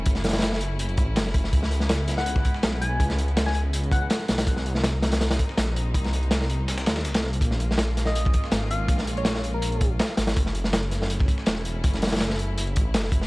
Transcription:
Already playing: F#3 A3 C#4 E4
0.06 F#1, kick, closed hi-hat
0.15 snare, closed hi-hat
0.24 snare, closed hi-hat
0.29 snare, closed hi-hat
0.33 snare, closed hi-hat
0.38 snare, closed hi-hat
0.42 snare, closed hi-hat
0.53 snare
0.61 closed hi-hat
0.79 F#1, closed hi-hat
0.89 closed hi-hat
0.97 A1, kick, closed hi-hat
1.16 F#1, snare, closed hi-hat
1.26 snare
1.34 kick, closed hi-hat
1.44 snare
1.53 C#2 G#3 B3, kick, closed hi-hat
1.63 snare
1.71 closed hi-hat
1.80 snare
1.89 snare, closed hi-hat
2.08 snare, closed hi-hat
2.17 F#5, snare
2.26 closed hi-hat
2.36 kick, snare
2.45 kick, closed hi-hat
2.54 snare
2.63 B1, snare, closed hi-hat
2.81 G#5, closed hi-hat
3.00 C#2, kick, closed hi-hat
3.10 snare, closed hi-hat
3.18 closed hi-hat
3.28 closed hi-hat
3.37 snare, closed hi-hat
3.46 G#5, snare
3.55 G#5, closed hi-hat
3.73 C#2, closed hi-hat
3.83 closed hi-hat
3.92 F#5, kick, closed hi-hat
4.01 F#5
4.10 snare, closed hi-hat
4.19 snare
4.28 B1, snare, closed hi-hat
4.38 snare, closed hi-hat
4.47 C2 G3 A#3 C4 D#4, kick, closed hi-hat
4.57 snare
4.66 closed hi-hat
4.75 snare
4.84 snare, closed hi-hat
5.02 snare, closed hi-hat
5.12 snare, closed hi-hat
5.21 snare, closed hi-hat
5.31 snare, closed hi-hat
5.39 kick, closed hi-hat
5.49 snare
5.58 A#1, snare, closed hi-hat
5.76 closed hi-hat
5.94 C2, kick, closed hi-hat
6.04 snare, closed hi-hat
6.13 closed hi-hat
6.23 closed hi-hat
6.31 snare, closed hi-hat
6.41 snare
6.49 closed hi-hat
6.68 C2, snare, closed hi-hat
6.78 snare, closed hi-hat
6.86 D#2, snare, closed hi-hat
6.96 snare, closed hi-hat
7.05 C2, snare, closed hi-hat
7.14 snare, closed hi-hat
7.24 snare
7.33 closed hi-hat
7.41 A#1 G#3 C#4 F4, kick, closed hi-hat
7.51 snare
7.60 closed hi-hat
7.71 snare
7.78 snare, closed hi-hat
7.97 snare, closed hi-hat
8.05 D#5, snare
8.15 closed hi-hat
8.25 kick, snare
8.33 kick, closed hi-hat
8.44 snare
8.52 G#1, snare, closed hi-hat
8.71 F5, closed hi-hat
8.88 A#1, kick, closed hi-hat
8.98 snare, closed hi-hat
9.07 closed hi-hat
9.17 C#5, closed hi-hat
9.25 snare, closed hi-hat
9.35 snare
9.44 closed hi-hat
9.54 A#4
9.62 A#1, closed hi-hat
9.72 closed hi-hat
9.81 kick, closed hi-hat
9.99 snare, closed hi-hat
10.09 snare
10.17 G#1, snare, closed hi-hat
10.27 snare, closed hi-hat
10.36 F#1 F#3 A3 C#4 E4, kick, closed hi-hat
10.46 snare
10.55 closed hi-hat
10.64 snare
10.73 snare, closed hi-hat
10.91 snare, closed hi-hat
11.02 snare
11.10 closed hi-hat
11.20 kick, snare
11.28 kick, closed hi-hat
11.38 snare
11.46 E1, snare, closed hi-hat
11.65 closed hi-hat
11.84 F#1, kick, closed hi-hat
11.93 snare, closed hi-hat
12.02 snare, closed hi-hat
12.07 snare, closed hi-hat
12.12 snare, closed hi-hat
12.16 snare, closed hi-hat
12.21 snare, closed hi-hat
12.30 snare
12.39 closed hi-hat
12.58 F#1, closed hi-hat
12.67 closed hi-hat
12.76 A1, kick, closed hi-hat
12.94 F#1, snare, closed hi-hat
13.04 snare
13.12 kick, closed hi-hat
13.21 snare

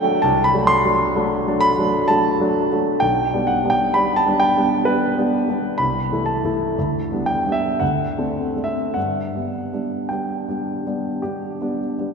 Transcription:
Already playing: F#3 A3 D4 E5 F#5 G5
0.22 C2 A5
0.44 B5
0.54 F#3 A3 D4
0.67 C6
0.85 F#3 A3 D4
1.16 F#3 A3 D4
1.47 F#3 A3 D4
1.61 B5
1.79 F#3 A3 D4
2.08 F#3 A3 D4 A5
2.40 F#3 A3 D4
2.72 F#3 A3 D4
3.00 B1 G5
3.34 G3 B3 D4
3.47 F#5
3.64 G3 B3 D4
3.70 G5
3.94 G3 B3 D4 B5
4.16 A5
4.26 G3 B3 D4
4.40 G5
4.57 G3 B3 D4
4.85 G3 B3 D4 B4
5.18 G3 B3 D4
5.49 G3 B3 D4
5.78 C2 B5
6.12 E3 A3 E4
6.26 A5
6.44 E3 A3 E4
6.79 D2
7.12 G3 B3 D4
7.26 G5
7.46 G3 B3 D4
7.52 E5
7.80 D2 F#5
8.18 A3 C4 D4
8.56 A3 C4 D4
8.64 E5
8.94 G2 F#5
9.35 G3 B3 D4
9.73 G3 B3 D4
10.09 G3 B3 D4 G5
10.48 G3 B3 D4
10.87 G3 B3 D4
11.22 G3 B3 D4 G4
11.61 G3 B3 D4
11.99 G3 B3 D4

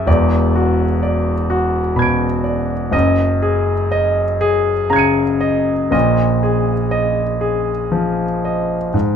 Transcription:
0.06 E1 E2 D5
0.55 F#4
1.03 D5
1.50 F#4
1.96 B2 B5 G#6
2.02 D7
2.44 D5
2.91 F#1 F#2 D#5
3.42 G#4
3.92 D#5
4.41 G#4
4.90 C#3 A#5 G#6
4.96 C#7 D#7
5.41 D#5
5.91 A#1 A#2 D#5
6.43 G#4
6.91 D#5
7.41 G#4
7.92 F3
8.45 D#5
8.94 G#2

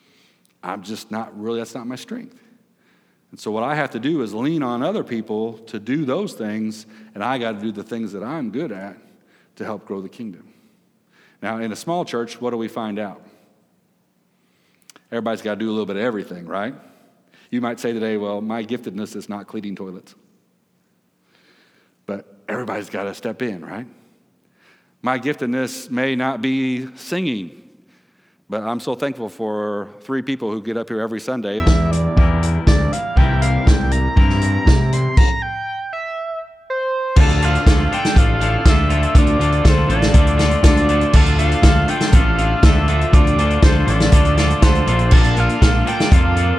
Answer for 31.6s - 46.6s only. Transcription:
Already playing: E2 B2 D3 E3 G3 E4 G4 A#4 E5
31.66 E2, kick, snare
31.91 D5, closed hi-hat
32.16 E2 D3 E3 G3 E4 A#4, kick
32.43 closed hi-hat
32.66 D2 D5, kick, snare
32.92 F5, closed hi-hat
33.16 C2 C3 E3 G3 A#3 C4 E4 G4 A#4 G5, kick
33.42 F5, closed hi-hat
33.66 C2 G5, kick, snare
33.91 A#5, closed hi-hat
34.16 G2 C3 E3 G3 C4 E4 A#4 A#5, kick
34.29 snare
34.41 closed hi-hat
34.66 C3, kick, snare
34.93 C6, closed hi-hat
35.17 A#5, kick, crash
35.42 G5
35.93 E5
36.70 C5
37.16 D2 D3 A3 D4 F4 A4 D5 A5 D6, kick, crash
37.20 A5
37.29 closed hi-hat
37.42 D3 A3 D4 F4 A4 F5, closed hi-hat
37.55 closed hi-hat
37.66 D2 D3 A3 D4 F4 A4, kick, snare, closed hi-hat
37.91 D3 A3 D4 F4 A4 G5, closed hi-hat
38.05 snare, closed hi-hat
38.15 A1 D3 A3 D4 F4 A4 F5, kick, closed hi-hat
38.40 D3 A3 D4 F4 A4, closed hi-hat
38.65 D2 D3 A3 D4 F4 A4, kick, snare, closed hi-hat
38.69 E5
38.89 D3 A3 D4 F4 A4, closed hi-hat
39.03 closed hi-hat
39.15 D2 D3 A3 D4 F4 A4 D5, kick, closed hi-hat
39.27 closed hi-hat
39.39 D2 D3 A3 D4 F4 A4, closed hi-hat
39.52 closed hi-hat
39.64 D2 D3 A3 D4 F4 A4, kick, snare, closed hi-hat
39.69 C5
39.88 A1 D3 A3 D4 F4 A4 D5, closed hi-hat
40.02 snare, closed hi-hat
40.14 D2 D3 A3 D4 F4 A4, kick, closed hi-hat
40.27 closed hi-hat
40.37 D3 A3 D4 F4 A4, snare, closed hi-hat
40.51 closed hi-hat
40.63 D2 D3 A3 D4 F4 A4, kick, snare, closed hi-hat
40.67 D5
40.77 closed hi-hat
40.88 D3 A3 D4 F4 A4, closed hi-hat
41.01 closed hi-hat
41.13 D2 D3 A3 D4 F4 A4 A5, kick, crash
41.26 closed hi-hat
41.38 D3 A3 D4 F4 A4 F5, closed hi-hat
41.52 closed hi-hat
41.62 D2 D3 A3 D4 F4 A4, kick, snare, closed hi-hat
41.88 D3 A3 D4 F4 A4 G5, closed hi-hat
42.00 snare, closed hi-hat
42.12 A1 D3 A3 D4 F4 A4 F5, kick, closed hi-hat
42.37 D3 A3 D4 F4 A4, closed hi-hat
42.63 D2 D3 A3 D4 F4 A4 E5, kick, snare, closed hi-hat
42.88 D3 A3 D4 F4 A4, closed hi-hat
43.01 closed hi-hat
43.13 D2 D3 A3 D4 F4 A4 D5, kick, closed hi-hat
43.27 closed hi-hat
43.37 D2 D3 A3 D4 F4 A4, closed hi-hat
43.50 closed hi-hat
43.62 D2 D3 A3 D4 F4 A4 C5, kick, snare, closed hi-hat
43.86 A1 D3 A3 D4 F4 D5, closed hi-hat
43.90 A4
44.00 snare, closed hi-hat
44.12 D2 D3 A3 D4 F4 A4, kick, closed hi-hat
44.25 closed hi-hat
44.37 D3 A3 D4 F4 A4, snare, closed hi-hat
44.50 closed hi-hat
44.62 D2 D3 A3 D4 F4 A4 C5, kick, snare, closed hi-hat
44.75 closed hi-hat
44.86 A#1 A#2 D3 A#3 D4 F4 A4 A#4, closed hi-hat
44.99 closed hi-hat
45.11 A#2 D3 A#3 D4 F4 A4 A5, kick, crash
45.24 closed hi-hat
45.36 A#2 D3 A#3 D4 F4 A4 F5, closed hi-hat
45.49 closed hi-hat
45.61 A#1 A#2 D3 A#3 D4 F4 A4, kick, snare, closed hi-hat
45.85 A#2 D3 A#3 D4 F4 A4 G5, closed hi-hat
46.00 snare, closed hi-hat
46.11 F2 A#2 D3 A#3 D4 F4 A4 F5, kick, closed hi-hat
46.35 A#2 D3 A#3 D4 F4 A4, closed hi-hat

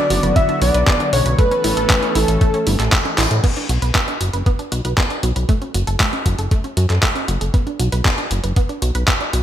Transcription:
Already playing: D3 F#3 B3 F#4 D5
0.10 F#1 F#4, open hi-hat
0.23 F#1 B4, closed hi-hat
0.36 B3 E5, kick, closed hi-hat
0.49 D4, closed hi-hat
0.62 B1 F#4 D5, open hi-hat
0.74 B1 B4, closed hi-hat
0.87 B3, kick, clap, closed hi-hat
1.00 D4, closed hi-hat
1.13 B1 F#4 C#5, open hi-hat
1.26 B1 B4, closed hi-hat
1.38 E3 A3 C#4 A4 B4, kick, closed hi-hat
1.51 C#4, closed hi-hat
1.64 A1 E4, open hi-hat
1.77 A1 A4, closed hi-hat
1.90 A3, kick, clap, closed hi-hat
2.03 C#4, closed hi-hat
2.15 A1 E4 A4, open hi-hat
2.28 A1 A4, closed hi-hat
2.41 A3, kick, closed hi-hat
2.54 C#4, closed hi-hat
2.67 G1 E4, open hi-hat
2.80 A1 A4, clap, closed hi-hat
2.92 A3, kick, clap, closed hi-hat
3.05 C#4, closed hi-hat
3.18 A1 E4, clap, open hi-hat
3.31 A2 A4, closed hi-hat
3.44 B3, kick, closed hi-hat, crash
3.57 D4, closed hi-hat
3.69 B1 F#4, closed hi-hat
3.82 B1 B4, closed hi-hat
3.95 B3, kick, clap, closed hi-hat
4.08 D4, closed hi-hat
4.21 F#1 F#4, closed hi-hat
4.33 F#1 B4, closed hi-hat
4.46 B3, kick, closed hi-hat
4.59 D4, closed hi-hat
4.72 B1 F#4, closed hi-hat
4.85 B1 B4, closed hi-hat
4.98 B3, kick, clap, closed hi-hat
5.10 D4, closed hi-hat
5.23 B1 F#4, closed hi-hat
5.36 B1 B4, closed hi-hat
5.49 A3, kick, closed hi-hat
5.62 C#4, closed hi-hat
5.74 F#1 F#4, closed hi-hat
5.87 F#1 A4, closed hi-hat
6.00 A3, kick, clap, closed hi-hat
6.13 C#4, closed hi-hat
6.26 F#1 F#4, kick, closed hi-hat
6.38 F#1 A4, closed hi-hat
6.51 A3, kick, closed hi-hat
6.64 C#4, closed hi-hat
6.77 F#2 F#4, closed hi-hat
6.90 F#2 A4, clap, closed hi-hat
7.03 A3, kick, clap, closed hi-hat
7.15 C#4, closed hi-hat
7.28 F#1 F#4, closed hi-hat
7.41 F#1 A4, closed hi-hat
7.54 B3, kick, closed hi-hat
7.67 D4, closed hi-hat
7.79 B1 F#4, closed hi-hat
7.92 B1 B4, closed hi-hat
8.05 B3, kick, clap, closed hi-hat
8.18 D4, closed hi-hat
8.31 F#1 F#4, closed hi-hat
8.44 F#1 B4, closed hi-hat
8.56 B3, kick, closed hi-hat
8.69 D4, closed hi-hat
8.82 B1 F#4, closed hi-hat
8.95 B1 B4, closed hi-hat
9.08 B3, kick, clap, closed hi-hat
9.21 D4, closed hi-hat
9.33 B1 F#4, closed hi-hat

